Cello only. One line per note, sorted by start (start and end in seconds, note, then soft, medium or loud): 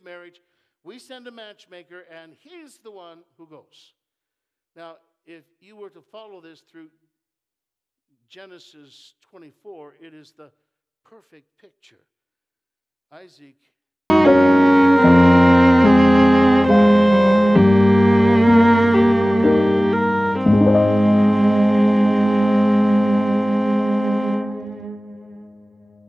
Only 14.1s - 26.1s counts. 14.10 14.26 D#4 medium
14.25 15.02 C#4 medium
15.03 16.64 C4 medium
16.69 17.13 G#3 medium
17.12 17.35 G3 medium
17.33 17.57 G#3 soft
17.55 19.94 A#3 medium
20.45 24.30 G#3 soft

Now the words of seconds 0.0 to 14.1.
marriage. We send a matchmaker, and he's the one who goes. Now, if you were to follow this through Genesis 24, it is the perfect picture. Isaac